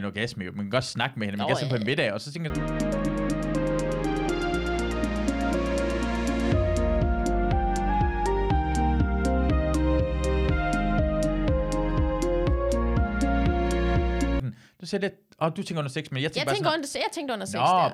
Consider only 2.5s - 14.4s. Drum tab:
HH |xxxxxxxxxxxxxxxx|xxxxxxxxxxxxxxxx|--x---x---x---x-|--x---x---x---x-|
BD |----------------|----------------|o---o---o---o---|o---o---o---o---|

HH |--x---x---x---x-|--x---x---x---x-|
BD |o---o---o---o---|o---o---o---o---|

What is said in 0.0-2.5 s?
en orgasme. Man kan godt snakke med hende, man kan sidde på en middag, og så tænker